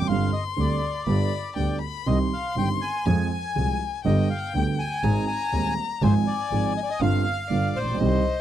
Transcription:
0.00 grand piano F#2, violin D6
0.08 double bass G1, grand piano G1 G2 D3 G3 C4 G4, bandoneon F5, violin C6
0.33 bandoneon D#5
0.56 grand piano D2 D3 G3 C4 G4, double bass D2, bandoneon D5
1.07 grand piano G1 G2 D3 G3 B3 G4, double bass G1, violin B5
1.56 grand piano D2 D3 G3 B3 G4, double bass D2, violin G5
1.81 violin B5
2.06 grand piano C2 C3 D#3 G3 C4 G4, double bass C2, bandoneon D#5, violin C6
2.33 bandoneon F5
2.56 double bass G1, grand piano G1 G2 D#3 G3 C4 G4, bandoneon G5
2.81 bandoneon G#5
3.06 double bass F2, grand piano F2 F3 G#3 C4 G#4, violin G#5
3.31 bandoneon G#5
3.56 grand piano C2 C3 F3 G#3 C4 G#4, double bass C2
4.05 grand piano G1 G2 D3 G3 B3 G4, double bass G1, bandoneon D#5, violin G5
4.30 bandoneon F5
4.54 double bass D2, grand piano D2 D3 G3 B3 G4, bandoneon G5
4.79 bandoneon G#5
5.03 double bass G#1, grand piano G#1 G#2 D#3 G#3 C4 G#4, violin A#5
5.27 bandoneon G#5
5.53 grand piano D#1 D#2 D#3 G#3 C4 G#4, double bass D#2
6.01 grand piano G#1 G#2 F3 G#3 C4 G#4, double bass G#1, bandoneon C5, violin G#5
6.27 bandoneon D5
6.51 double bass G#1, grand piano G#1 G#2 F3 G#3 C4 G#4
6.77 bandoneon D#5
6.83 bandoneon D5
6.90 bandoneon D#5
7.01 double bass G1, grand piano G1 G2 D3 G3 C4 F4, violin F5, bandoneon F5
7.50 grand piano G1 G2 D3 G3 B3 F4, double bass G1, violin D5
7.75 double bass A#1, bandoneon C5
7.82 grand piano A1
7.89 grand piano A#1
7.94 grand piano B1
8.00 double bass C2, grand piano C2 C3 D#3 G3 C4 G4, violin D#5

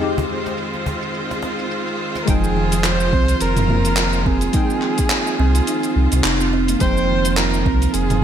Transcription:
Already playing: string section D#3 G#3 C4 F4 C5, synth stab D#4 G4
0.00 synth stab F2 G#3 D#4 G4, shaker
0.17 cajon bass, shaker
0.46 cajon slap, shaker
0.57 shaker
0.74 cajon slap, shaker
0.86 cajon bass
1.02 shaker
1.14 shaker
1.30 cajon slap, shaker
1.42 cajon slap
1.59 shaker
1.71 shaker
1.87 shaker
2.16 cajon slap, shaker
2.22 synth stab G#3, kamancheh A#4
2.28 sub bass F1, kalimba F3, synth stab D#4 G5, kamancheh G#4, kick, open hi-hat, shaker
2.44 shaker
2.56 kalimba D#3
2.72 kalimba F3, open hi-hat, shaker
2.84 kalimba F4, kamancheh C5, clap, open hi-hat, shaker
3.00 shaker
3.13 sub bass C2, kalimba C4, kick
3.28 open hi-hat, shaker
3.40 sub bass F1, kamancheh A#4, open hi-hat, shaker
3.57 kalimba F3, mid tom, open hi-hat, shaker
3.68 kalimba A#3, mid tom
3.85 kalimba F3, open hi-hat, shaker
3.97 kalimba F4, clap, open hi-hat, shaker
4.13 shaker
4.25 kalimba C4, kamancheh G#4, kick
4.41 open hi-hat, shaker
4.52 synth stab G#3 D#4 G5, kalimba D#4, kick, open hi-hat, shaker
4.70 shaker
4.82 clap
4.98 kick, open hi-hat, shaker
5.10 kalimba F4, clap, open hi-hat, shaker
5.27 shaker
5.39 sub bass C2, kalimba C4
5.55 open hi-hat, shaker
5.67 kalimba D#4, open hi-hat, shaker
5.83 open hi-hat, shaker
5.96 sub bass C2
6.12 sub bass C2, kalimba C3, open hi-hat, shaker
6.24 sub bass F1, kalimba D#4, clap, open hi-hat, shaker
6.40 kalimba C4, shaker
6.53 kalimba C4
6.68 kalimba A#3, open hi-hat, shaker
6.79 sub bass F1, kalimba F3, synth stab G#3 D#4, kamancheh C5, kick, open hi-hat, shaker
6.83 synth stab G5
6.97 shaker
7.10 kalimba D#3
7.25 kalimba F3, open hi-hat, shaker
7.36 kalimba F4, kamancheh A#4, clap, open hi-hat, shaker
7.54 shaker
7.66 sub bass C2, kalimba C4, kick
7.82 open hi-hat, shaker
7.88 kamancheh A#4
7.93 sub bass F1, kamancheh G#4, open hi-hat, shaker
8.10 kalimba F3, mid tom, open hi-hat, shaker

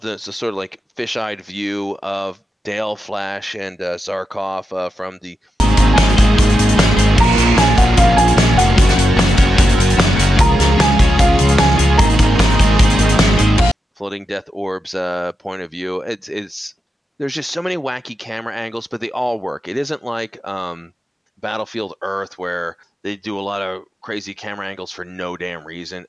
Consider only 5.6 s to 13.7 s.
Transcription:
Already playing: fingered electric bass G#1, overdriven electric guitar G#2 D#3 C4, clean electric guitar G#3 A#3 D#4 G#4 C5, string machine A#4 D#5 G#5 C6, upright piano A#5
5.68 closed hi-hat
5.77 fingered electric bass G#1, kick, closed hi-hat
5.93 overdriven electric guitar G#2 C4, clean electric guitar G#3 A#3 D#4 G#4 C5, upright piano G#5
5.97 fingered electric bass G#1, overdriven electric guitar D#3, kick, snare, closed hi-hat
6.09 closed hi-hat
6.15 fingered electric bass G#1, overdriven electric guitar G#2 D#3 C4, clean electric guitar G#3 A#3 D#4 G#4 C5, kick, closed hi-hat
6.36 fingered electric bass G#1, overdriven electric guitar G#2 D#3 C4, clean electric guitar G#3 A#3 D#4 G#4 C5, kick, closed hi-hat
6.49 closed hi-hat
6.58 fingered electric bass G#1, closed hi-hat
6.69 closed hi-hat
6.76 fingered electric bass G#1, overdriven electric guitar G#2 D#3 C4, clean electric guitar G#3 A#3 D#4 G#4 C5, snare, closed hi-hat
6.95 fingered electric bass G#1, overdriven electric guitar G#2 D#3 C4, clean electric guitar G#3 A#3 D#4 G#4 C5, closed hi-hat
7.16 fingered electric bass A#1, clean electric guitar A#2 F3 A#3 C#4 F4 A#4, string machine C#5 F5 C#6, kick, crash
7.20 tine electric piano A#4, upright piano A#5
7.37 fingered electric bass A#1, closed hi-hat
7.55 fingered electric bass A#1, clean electric guitar A#2 F3 A#3 C#4 F4 A#4, tine electric piano G#4, upright piano G#5, snare, closed hi-hat
7.77 fingered electric bass A#1, clean electric guitar A#2 F3 A#3 C#4 F4 A#4, tine electric piano F#4, upright piano F#5, kick, closed hi-hat
7.97 fingered electric bass A#1, clean electric guitar A#2 F3 A#3 C#4 F4 A#4, tine electric piano F4, upright piano F5, kick, closed hi-hat
8.17 fingered electric bass A#1, tine electric piano G#4, upright piano G#5, closed hi-hat
8.28 closed hi-hat
8.36 fingered electric bass A#1, clean electric guitar A#2 F3 A#3 C#4 F4 A#4, snare, closed hi-hat
8.55 fingered electric bass F1, clean electric guitar A#2 F3 A#3 C#4 F4 A#4, tine electric piano F#4, upright piano F#5, closed hi-hat
8.76 fingered electric bass F#1, clean electric guitar F#3 A#3 C#4 F#4 A#4, string machine F#5, kick, closed hi-hat
8.89 snare, closed hi-hat
8.97 fingered electric bass F#1, closed hi-hat
9.16 fingered electric bass F#1, clean electric guitar F#3 A#3 C#4 F#4 A#4, snare, closed hi-hat
9.28 closed hi-hat
9.36 fingered electric bass F#1, clean electric guitar F#3 A#3 C#4 F#4 A#4, kick, closed hi-hat
9.55 fingered electric bass F#1, clean electric guitar F#3 A#3 C#4 F#4 A#4, kick, closed hi-hat
9.69 closed hi-hat
9.77 fingered electric bass F#1, closed hi-hat
9.90 closed hi-hat
9.95 fingered electric bass F#1, clean electric guitar F#3 A#3 C#4 F#4 A#4
9.99 snare, closed hi-hat
10.15 fingered electric bass F#1, clean electric guitar F#3 A#3 C#4 F#4 A#4, closed hi-hat
10.36 fingered electric bass C#2, clean electric guitar C#3 F3 G#3 C#4 F4 C#5, string machine G#4 F5, overdriven electric guitar G#4, kick, closed hi-hat
10.40 tine electric piano A#4, upright piano A#5
10.59 fingered electric bass C#2, snare, closed hi-hat
10.77 fingered electric bass C#2, clean electric guitar C#3 F3 G#3 C#4 F4 C#5, overdriven electric guitar G#4, tine electric piano G#4, upright piano G#5, snare, closed hi-hat
10.98 fingered electric bass C#2, clean electric guitar C#3 F3 G#3 C#4 F4 C#5, overdriven electric guitar G#4, kick, closed hi-hat
11.17 fingered electric bass C#2, clean electric guitar C#3 F3 G#3 C#4 F4 C#5, tine electric piano F4, overdriven electric guitar G#4, upright piano F5, kick, closed hi-hat
11.39 fingered electric bass C#2, closed hi-hat
11.49 closed hi-hat
11.57 fingered electric bass C#2, clean electric guitar C#3 F3 G#3 C#4 F4 C#5, tine electric piano G#4, overdriven electric guitar G#4, upright piano G#5, snare, closed hi-hat
11.76 fingered electric bass C#2, clean electric guitar C#3 F3 G#3 C#4 F4 C#5, closed hi-hat
11.80 overdriven electric guitar G#4
11.97 fingered electric bass G#1, overdriven electric guitar G#2 D#3 C4, clean electric guitar G#3 A#3 D#4 G#4 C5, tine electric piano A#4, string machine A#4 D#5 G#5 C6, upright piano A#5, kick, closed hi-hat
12.10 closed hi-hat
12.19 fingered electric bass G#1, kick, closed hi-hat
12.38 fingered electric bass G#1, overdriven electric guitar G#2 D#3 C4, clean electric guitar G#3 A#3 D#4 G#4 C5, kick, snare, closed hi-hat
12.50 closed hi-hat
12.58 fingered electric bass G#1, overdriven electric guitar G#2 D#3 C4, clean electric guitar G#3 A#3 D#4 G#4 C5, kick, closed hi-hat
12.78 fingered electric bass G#1, overdriven electric guitar G#2 D#3 C4, clean electric guitar G#3 A#3 D#4 G#4 C5, kick, closed hi-hat
12.90 closed hi-hat
12.98 fingered electric bass G#1, closed hi-hat
13.09 closed hi-hat
13.17 fingered electric bass G#1, overdriven electric guitar G#2 D#3 C4, clean electric guitar G#3 A#3 D#4 G#4 C5, snare, closed hi-hat
13.36 fingered electric bass G#1, overdriven electric guitar G#2 D#3 C4, clean electric guitar G#3 A#3 D#4 G#4 C5, closed hi-hat
13.58 fingered electric bass A#1, upright piano F5, kick, floor tom, crash

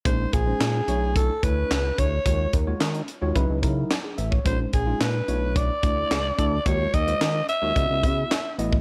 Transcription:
0.05 analog synth bass A#1, tine electric piano G#3 C#4 D#4 C5, alto saxophone C5, kick, closed hi-hat
0.33 analog synth bass A#1, alto saxophone G#4, kick, closed hi-hat
0.46 tine electric piano G#3 C#4 D#4 C5
0.60 analog synth bass A#2, snare, clap, closed hi-hat
0.88 analog synth bass B1, tine electric piano A3 D4 E4 C#5, closed hi-hat
1.16 alto saxophone A4, kick, closed hi-hat
1.43 analog synth bass D2, tine electric piano A3 D4 E4 C#5, alto saxophone B4, kick, closed hi-hat
1.71 analog synth bass C#2, snare, clap, closed hi-hat
1.98 analog synth bass D2, tine electric piano A3 D4 E4 C#5, alto saxophone C#5, kick, closed hi-hat
2.26 analog synth bass D#2, tine electric piano G#3 F4 F#4 C#5, kick, closed hi-hat
2.53 analog synth bass D#2, kick, closed hi-hat
2.67 tine electric piano G#3 F4 F#4 C#5
2.81 analog synth bass D#3, snare, clap, closed hi-hat
2.95 closed hi-hat
3.08 closed hi-hat
3.21 analog synth bass D#2, tine electric piano G#3 F4 F#4 C#5
3.35 analog synth bass C#2, tine electric piano F#3 D#4 E4 B4, kick, closed hi-hat
3.50 analog synth bass C#2
3.62 analog synth bass C#3, tine electric piano F#3 D#4 E4 A#4, kick, closed hi-hat
3.91 snare, clap, closed hi-hat
4.04 tine electric piano G#4
4.18 analog synth bass A1, tine electric piano E5, closed hi-hat
4.31 tine electric piano C#5, kick
4.45 analog synth bass A#1, tine electric piano G#3 C#4 D#4 C5, alto saxophone C5, kick, closed hi-hat
4.73 analog synth bass A#1, alto saxophone G#4, kick, closed hi-hat
4.86 tine electric piano G#3 C#4 D#4 F4
5.01 analog synth bass A#2, alto saxophone B4, snare, clap, closed hi-hat
5.28 analog synth bass B1, tine electric piano A3 D4 E4 C#5, closed hi-hat
5.56 alto saxophone D5, kick, closed hi-hat
5.83 analog synth bass D2, tine electric piano A3 D4 E4 D5, kick, closed hi-hat
6.11 analog synth bass C#2, snare, clap, closed hi-hat
6.38 analog synth bass D2, tine electric piano A3 D4 E4 A4, kick, closed hi-hat
6.66 analog synth bass D#2, tine electric piano G#3 F4 F#4 C#5, alto saxophone C#5, kick, closed hi-hat
6.94 analog synth bass D#2, alto saxophone D#5, kick, closed hi-hat
7.07 tine electric piano G#3 F4 F#4 C5, closed hi-hat
7.21 analog synth bass D#3, snare, clap, closed hi-hat
7.49 alto saxophone E5, closed hi-hat
7.62 analog synth bass D#2, tine electric piano G#3 F4 F#4 C#5
7.75 analog synth bass C#2, tine electric piano B3 E4 F#4 D#5, kick, closed hi-hat
7.90 analog synth bass C#2
8.03 analog synth bass C#3, tine electric piano B3 E4 F#4 E5, kick, closed hi-hat
8.31 snare, clap, closed hi-hat
8.58 analog synth bass A1, tine electric piano B3 E4 F#4 D#5, closed hi-hat
8.73 kick

